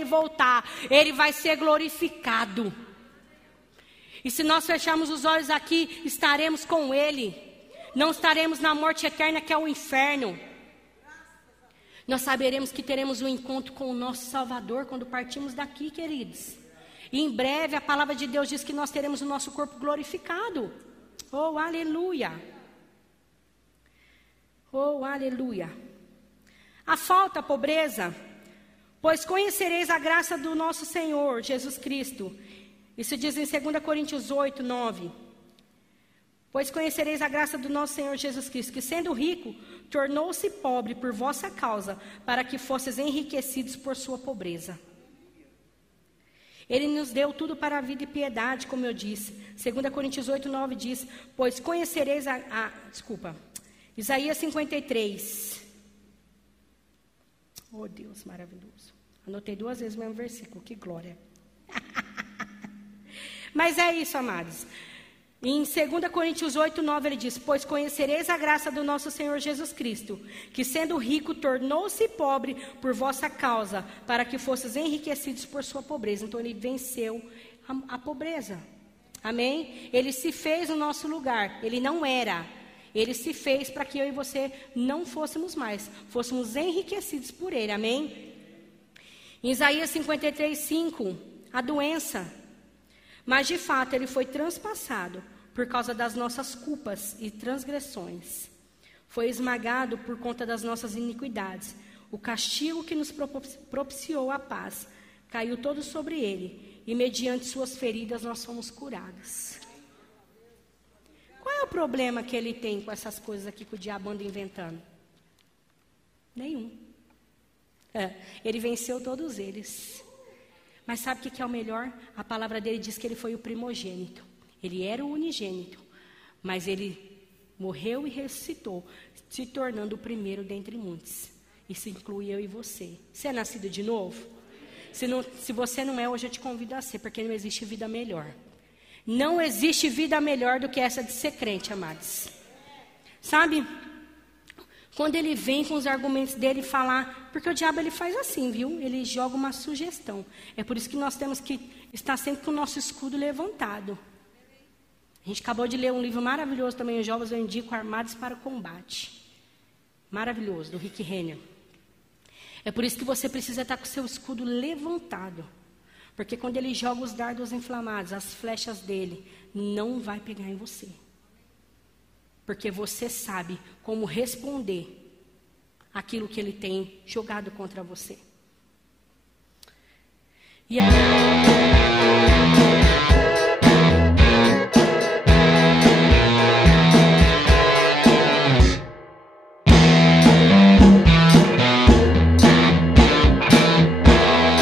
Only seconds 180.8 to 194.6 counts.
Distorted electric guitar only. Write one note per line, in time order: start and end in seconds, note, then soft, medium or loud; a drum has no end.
180.90 181.71 E2 loud
181.72 182.26 A#2 loud
182.27 182.81 E2 loud
182.81 183.08 D3 loud
183.08 muted distorted electric guitar stroke medium
183.62 183.89 E2 loud
183.90 184.13 E2 medium
184.17 184.45 A#2 loud
185.27 186.09 E2 loud
186.09 186.64 A#2 loud
186.64 187.19 E2 loud
187.21 187.45 D3 loud
187.47 188.57 D3 loud
189.67 190.49 E2 loud
190.51 190.77 G2 loud
190.78 muted distorted electric guitar stroke medium
191.06 191.32 E3 loud
191.32 muted distorted electric guitar stroke medium
191.59 191.86 B2 loud
191.88 192.09 E2 medium
192.15 192.36 E2 medium
192.43 192.68 E2 loud
192.70 192.91 E2 medium
192.96 193.22 D3 loud
193.24 muted distorted electric guitar stroke medium
193.50 193.77 E3 loud
193.76 193.99 E2 medium
194.05 194.62 E2 loud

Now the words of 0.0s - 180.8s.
voltar, ele vai ser glorificado. E se nós fecharmos os olhos aqui, estaremos com ele. Não estaremos na morte eterna que é o inferno. Nós saberemos que teremos um encontro com o nosso Salvador quando partimos daqui, queridos. E em breve a palavra de Deus diz que nós teremos o nosso corpo glorificado. Oh, aleluia! Oh, aleluia. A falta, a pobreza, pois conhecereis a graça do nosso Senhor Jesus Cristo, Isso diz em 2 Coríntios 8, 9. Pois conhecereis a graça do nosso Senhor Jesus Cristo, que sendo rico, tornou-se pobre por vossa causa, para que fosseis enriquecidos por sua pobreza. Ele nos deu tudo para a vida e piedade, como eu disse. 2 Coríntios 8, 9 diz: Pois conhecereis a. a desculpa. Isaías 53. Oh, Deus maravilhoso. Anotei duas vezes o mesmo versículo, que glória. Mas é isso, amados. Em 2 Coríntios 8, 9, ele diz: Pois conhecereis a graça do nosso Senhor Jesus Cristo, que sendo rico tornou-se pobre por vossa causa, para que fosseis enriquecidos por sua pobreza. Então ele venceu a, a pobreza. Amém? Ele se fez no nosso lugar. Ele não era. Ele se fez para que eu e você não fôssemos mais, fôssemos enriquecidos por ele. Amém? Em Isaías 53, 5, a doença. Mas de fato ele foi transpassado por causa das nossas culpas e transgressões. Foi esmagado por conta das nossas iniquidades. O castigo que nos propiciou a paz caiu todo sobre ele, e mediante suas feridas nós fomos curados. Qual é o problema que ele tem com essas coisas aqui que o diabo anda inventando? Nenhum. É, ele venceu todos eles. Mas sabe o que é o melhor? A palavra dele diz que ele foi o primogênito. Ele era o unigênito, mas ele morreu e ressuscitou, se tornando o primeiro dentre muitos. Isso inclui eu e você. Você é nascido de novo? Se, não, se você não é, hoje eu te convido a ser, porque não existe vida melhor. Não existe vida melhor do que essa de ser crente, amados. Sabe? Quando ele vem com os argumentos dele falar, porque o diabo ele faz assim, viu? Ele joga uma sugestão. É por isso que nós temos que estar sempre com o nosso escudo levantado. A gente acabou de ler um livro maravilhoso também, Os Jovens Eu Indico, Armados para o Combate. Maravilhoso, do Rick Renner. É por isso que você precisa estar com o seu escudo levantado. Porque quando ele joga os dardos inflamados, as flechas dele, não vai pegar em você. Porque você sabe como responder aquilo que ele tem jogado contra você. E